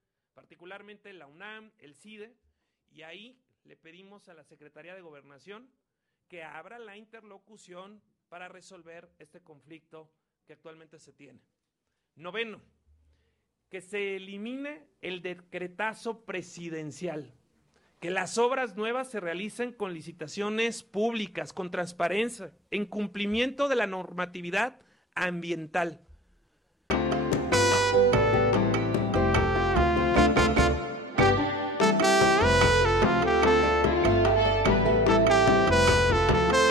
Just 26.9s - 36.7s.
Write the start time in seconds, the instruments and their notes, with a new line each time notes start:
Already playing: upright bass D2, cuban tres C5
26.90 nylon-string guitar D3 A3 C4 F4, high bongo, high timbale, claves
27.11 cuban tres F4, high bongo, high conga, high timbale
27.31 nylon-string guitar D3 A3 C4 F4, high bongo, high conga, low timbale
27.51 upright bass G1, nylon-string guitar A3 C4 F4, cuban tres G4, trumpet B4, high conga, high timbale, claves
27.72 muted nylon-string guitar stroke, high bongo, high conga, high timbale
27.92 nylon-string guitar G3 B3 G4, cuban tres B3, high bongo, high conga
28.12 upright bass A1, cuban tres D4, trumpet A4, high bongo, low bongo, high conga, high timbale, low timbale, claves
28.33 nylon-string guitar G3 B3 G4, high bongo, high conga
28.53 nylon-string guitar E3 G3 C4 E4, cuban tres C4, high bongo, high conga, high timbale
28.74 cuban tres G4, high bongo, high conga, high timbale, claves
28.94 nylon-string guitar E3 G3 C4 E4, high bongo, high conga, low timbale
29.14 upright bass F1, nylon-string guitar G3 C4 E4, cuban tres C4, trumpet G4, high conga, high timbale
29.34 cuban tres A4, muted nylon-string guitar stroke, high bongo, high conga, low conga, high timbale, claves
29.55 nylon-string guitar A3 C4 F4, cuban tres F4, high bongo, high conga
29.75 upright bass D2, trumpet F4, high bongo, low bongo, high conga, high timbale, low timbale
29.96 nylon-string guitar F3 A3 C4 F4, cuban tres C5, high bongo, high conga
30.15 upright bass D2, nylon-string guitar A3 C4 D4, cuban tres D4 F4 A4, trumpet F4, high bongo, high conga, high timbale, claves
30.36 upright bass D2, nylon-string guitar A3 C4 D4, cuban tres D4 F4 A4, trumpet F4, high bongo, high conga, high timbale, claves
30.56 upright bass D2, nylon-string guitar A3 C4 D4, cuban tres D4 F4 A4, trumpet F4, high bongo, high conga, high timbale, claves
31.18 upright bass G1, nylon-string guitar A3 B3 D4, cuban tres B3 D4 G4, violin section G4, trumpet G4, high bongo, high conga, high timbale, claves
31.38 violin section D4
31.79 nylon-string guitar E3 G3 C4 E4, cuban tres A3, trumpet A4, high bongo, high conga
32.00 nylon-string guitar G3 C4 E4, trumpet G4, high bongo, high conga, high timbale, claves
32.20 nylon-string guitar E3 G3 C4 E4, cuban tres C4, high bongo, high conga, low timbale
32.40 upright bass F1, nylon-string guitar G3 C4 E4, trumpet B4, high bongo, high conga, high timbale
32.61 cuban tres A4, muted nylon-string guitar stroke, high bongo, high conga, low conga, high timbale, claves
32.82 cuban tres F4, high bongo, high conga
32.86 trumpet A4
33.02 upright bass D2, nylon-string guitar C3 F3 A3 C4 F4, trumpet F4, high bongo, low bongo, high conga, high timbale, low timbale
33.22 nylon-string guitar A3 C4 F4, trumpet G4, cuban tres A4, high timbale
33.42 nylon-string guitar D3 A3 C4 F4, trumpet A4, high bongo, high conga, high timbale, claves
33.63 nylon-string guitar A3 C4 F4, cuban tres D4, high bongo, high conga
33.83 nylon-string guitar D3 A3 C4 F4, violin section E4, high bongo, high conga, high timbale, low timbale
33.93 violin section F4
34.04 upright bass G1, cuban tres A3, nylon-string guitar A3 C4 F4, high conga, high timbale, claves
34.25 violin section G4, muted nylon-string guitar stroke, high bongo, high conga, high timbale
34.36 violin section A4
34.45 cuban tres D4, high bongo, high conga
34.65 upright bass A1, nylon-string guitar D3 G3 B3 G4, violin section B4, high bongo, low bongo, high conga, high timbale, low timbale, claves
34.85 nylon-string guitar G3 B3 G4, cuban tres A3, high bongo, high conga
35.06 nylon-string guitar E3 G3 C4 E4, cuban tres A3, trumpet A4, high bongo
35.27 nylon-string guitar G3 C4 E4, trumpet G4, high bongo, high conga, high timbale, claves
35.47 nylon-string guitar E3 G3 C4 E4, cuban tres C4, high bongo, high conga, low timbale
35.67 upright bass F1, nylon-string guitar G3 C4 E4, high bongo, high conga, high timbale
35.71 trumpet B4
35.87 cuban tres A4, muted nylon-string guitar stroke, high bongo, high conga, low conga, high timbale, claves
36.09 cuban tres F4, trumpet A4, high bongo, high conga, low conga
36.29 upright bass D2, nylon-string guitar C3 F3 A3 C4 F4, high bongo, low bongo, high conga, high timbale, low timbale
36.33 trumpet A4
36.49 nylon-string guitar A3 C4 F4, cuban tres A4, high conga, high timbale
36.53 trumpet C5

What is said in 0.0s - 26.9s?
particularmente la UNAM, el CIDE, y ahí le pedimos a la Secretaría de Gobernación que abra la interlocución para resolver este conflicto que actualmente se tiene. Noveno, que se elimine el decretazo presidencial, que las obras nuevas se realicen con licitaciones públicas, con transparencia, en cumplimiento de la normatividad ambiental.